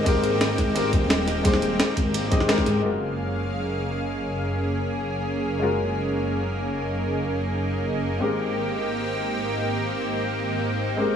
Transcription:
Already playing: G#1 G#3 A#3 C4 D#4 G4 A#4 C5 D#5
0.04 G#3 C4 G4, kick, closed hi-hat, ride
0.08 A#4
0.24 closed hi-hat
0.41 snare, closed hi-hat, ride
0.58 G#1, kick, snare, closed hi-hat
0.74 G#3 C4 G4 A#4, closed hi-hat, ride
0.93 D#1, kick, closed hi-hat
1.10 snare, closed hi-hat, ride
1.28 snare, closed hi-hat
1.43 G#3 C4 G4, kick, closed hi-hat, ride
1.47 C5
1.54 snare
1.62 closed hi-hat
1.80 snare, closed hi-hat, ride
1.97 G#1, kick, closed hi-hat
2.14 closed hi-hat, ride
2.31 G#3 C4 G4 D#5, kick, closed hi-hat
2.40 snare
2.48 G#3 C4 G4 A#4, snare, closed hi-hat, ride
2.58 kick, snare
2.66 G#2, closed hi-hat
2.82 F#1 G#3 A#3 C#4 F4 F#4 G#4 F5
2.86 A#4
5.59 G#3 D#4 F4 F#4
5.63 A#4
8.19 G#1 G#3 C4 G4
8.23 A#4
10.97 G#3 C4 G4 A#4

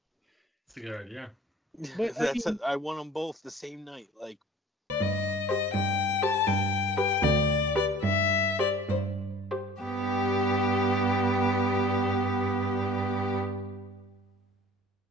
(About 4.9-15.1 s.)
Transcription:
Already playing: D5
5.01 G2 D#5
5.49 G4 C5 D#5
5.74 G2 G5
6.22 G4 C5 A5
6.47 G2 G5
6.97 G4 B4 G5
7.23 D2 D5
7.76 G4 B4 D5
8.03 G2 E5
8.59 G4 C5 D5
8.89 G2 C5
9.51 G4 C5
9.82 G2 B3 G4

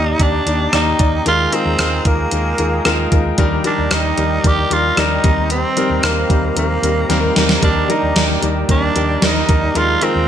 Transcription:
Already playing: D#2 D#3 A#3 D#4 G4 D5 G5 A#5
0.20 D#2 A#3 D4 D#4 G4 D5, kick, closed hi-hat
0.46 D#2 A#3 D#4 G4 D5, closed hi-hat
0.73 D#2 A#3 D#4 G4 D5, cross-stick, closed hi-hat
0.99 D#2 A#3 D#4 G4 D5, kick, closed hi-hat
1.25 D#2 D#3 G#3 D#4 F4 G#4 A#4 F5 A#5, closed hi-hat
1.52 G#3 C4 D#4 F4 A#4, closed hi-hat
1.65 D#2
1.79 D#2 G#3 D#4 F4 A#4, cross-stick, closed hi-hat
2.05 D#2 G#3 A#3 D#4 F4 A#4, kick, closed hi-hat
2.31 D#2 G#3 D#4 F4 A#4, closed hi-hat
2.58 D#2 G#3 D#4 F4 A#4, closed hi-hat
2.85 D#2 G#3 D#4 F4 A#4, cross-stick, closed hi-hat
3.11 D#2 G#3 D#4 F4 A#4, kick, closed hi-hat
3.38 D#2 D#3 G3 D4 D#4 G4 A#4 D5, kick, closed hi-hat
3.64 G3 D4 D#4 A#4, closed hi-hat
3.78 D#2
3.90 D#2 G3 D4 D#4, cross-stick, closed hi-hat
4.17 D#2 G3 D4 D#4 A#4, closed hi-hat
4.44 D#2 G3 D4 D#4 G4 A#4, kick, closed hi-hat
4.70 D#2 G3 D4 D#4 F4 A#4, closed hi-hat
4.97 D#2 G3 D4 D#4 A#4, cross-stick, closed hi-hat
5.23 D#2 D#3 G3 C4 D#4 A#4 C5, kick, closed hi-hat
5.50 C4, closed hi-hat
5.76 G3 C4 D#4 A#4, closed hi-hat
5.90 D#2
6.03 D#2 G3 A#3 C4 D#4 A#4, cross-stick, closed hi-hat
6.29 D#2 G3 C4 D#4 A#4, kick, closed hi-hat
6.55 D#2 G3 A#3 C4 D#4 A#4, closed hi-hat
6.83 D#2 G3 C4 D#4 A#4, closed hi-hat
7.09 D#2 G3 C4 D#4 A#4, snare, closed hi-hat
7.35 D#2 G3 A#3 C4 D#4 A#4, snare, closed hi-hat
7.49 snare
7.62 D#2 D#3 G3 A#3 D4 D#4 A#4 D5 G5, kick, closed hi-hat
7.88 G3 D4 D#4 A#4, closed hi-hat
8.03 D#2
8.16 D#2 G3 D4 D#4 G4 A#4, snare, closed hi-hat
8.42 D#2 G3 D4 D#4 A#4, closed hi-hat
8.68 D#2 G3 A#3 D4 D#4 A#4, kick, closed hi-hat
8.95 D#2 G3 D4 D#4 G4 A#4, closed hi-hat
9.22 D#2 G3 C4 D4 D#4 A#4, snare, closed hi-hat
9.36 D4
9.48 D#2 G3 A#3 D4 D#4 A#4, kick, closed hi-hat
9.75 D#2 D#3 F3 G#3 D#4 F4 G#4 A#4 F5, closed hi-hat
10.01 G#3 C4 D#4 F4 A#4, closed hi-hat
10.15 D#2

